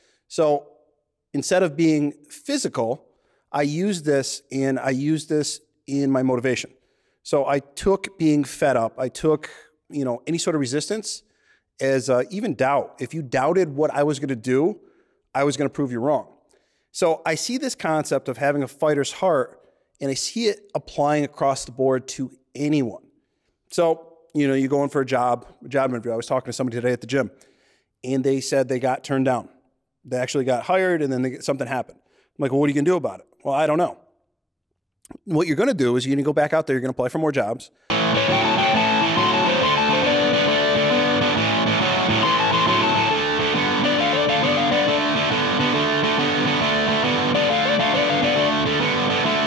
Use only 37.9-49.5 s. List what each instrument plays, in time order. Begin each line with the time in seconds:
Already playing: overdriven electric guitar A2 E3
38.15 overdriven electric guitar A2 E3, electric slide guitar C#5
38.28 overdriven electric guitar A2 F#3
38.32 electric slide guitar G5
38.45 electric slide guitar A5
38.58 overdriven electric guitar A2 F#3, electric slide guitar G5
38.74 overdriven electric guitar A2 E3, electric slide guitar A5
39.02 overdriven electric guitar A2 E3
39.17 overdriven electric guitar A2 F#3, electric slide guitar C6
39.34 electric slide guitar A5
39.45 overdriven electric guitar A2 F#3, electric slide guitar C5
39.61 overdriven electric guitar D3 A3, electric slide guitar C6
39.78 electric slide guitar A5
39.90 overdriven electric guitar D3 A3, electric slide guitar C5
40.03 overdriven electric guitar D3 B3, electric slide guitar D5
40.33 overdriven electric guitar D3 B3
40.48 overdriven electric guitar D3 A3
40.76 overdriven electric guitar D3 A3
40.91 overdriven electric guitar D3 B3
41.21 overdriven electric guitar D3 B3
41.37 overdriven electric guitar A2 E3
41.66 overdriven electric guitar A2 E3
41.80 overdriven electric guitar A2 F#3
42.09 overdriven electric guitar A2 F#3
42.23 overdriven electric guitar A2 E3, electric slide guitar C6
42.40 electric slide guitar A5
42.52 overdriven electric guitar A2 E3, electric slide guitar C6
42.67 overdriven electric guitar A2 F#3, electric slide guitar C6
42.83 electric slide guitar A5
42.95 overdriven electric guitar A2 F#3
43.10 overdriven electric guitar D3 A3
43.39 overdriven electric guitar D3 A3
43.54 overdriven electric guitar D3 B3
43.84 overdriven electric guitar D3 B3, electric slide guitar D5
43.98 overdriven electric guitar D3 A3, electric slide guitar F5
44.13 electric slide guitar D5
44.29 overdriven electric guitar D3 A3, electric slide guitar F5
44.43 overdriven electric guitar D3 B3, electric slide guitar D5
44.57 electric slide guitar F5
44.71 overdriven electric guitar D3 B3, electric slide guitar D5
44.87 overdriven electric guitar D3 A3
45.15 overdriven electric guitar D3 A3
45.30 overdriven electric guitar D3 B3
45.59 overdriven electric guitar D3 B3
45.74 overdriven electric guitar D3 A3
46.03 overdriven electric guitar D3 A3
46.18 overdriven electric guitar D3 B3
46.46 overdriven electric guitar D3 B3
46.60 overdriven electric guitar D3 A3
46.88 overdriven electric guitar D3 A3
47.05 overdriven electric guitar D3 B3
47.35 overdriven electric guitar D3 B3, electric slide guitar D5
47.49 overdriven electric guitar D3 A3, electric slide guitar F5
47.65 electric slide guitar D5
47.79 overdriven electric guitar D3 A3, electric slide guitar F5
47.94 overdriven electric guitar D3 B3, electric slide guitar D5
48.10 electric slide guitar F5
48.22 overdriven electric guitar D3 B3, electric slide guitar D5
48.36 overdriven electric guitar D3 A3
48.65 overdriven electric guitar D3 A3
48.81 overdriven electric guitar D3 B3
49.10 overdriven electric guitar D3 B3
49.25 overdriven electric guitar D3 A3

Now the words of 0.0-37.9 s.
So instead of being physical, I used this and I used this in my motivation. So I took being fed up, I took, you know, any sort of resistance as uh, even doubt. If you doubted what I was going to do, I was going to prove you wrong. So I see this concept of having a fighter's heart and I see it applying across the board to anyone. So, you know, you go in for a job, a job interview. I was talking to somebody today at the gym, and they said they got turned down. They actually got hired, and then they, something happened. I'm like, well, what are you going to do about it? Well, I don't know. What you're going to do is you're going to go back out there, you're going to apply for more jobs,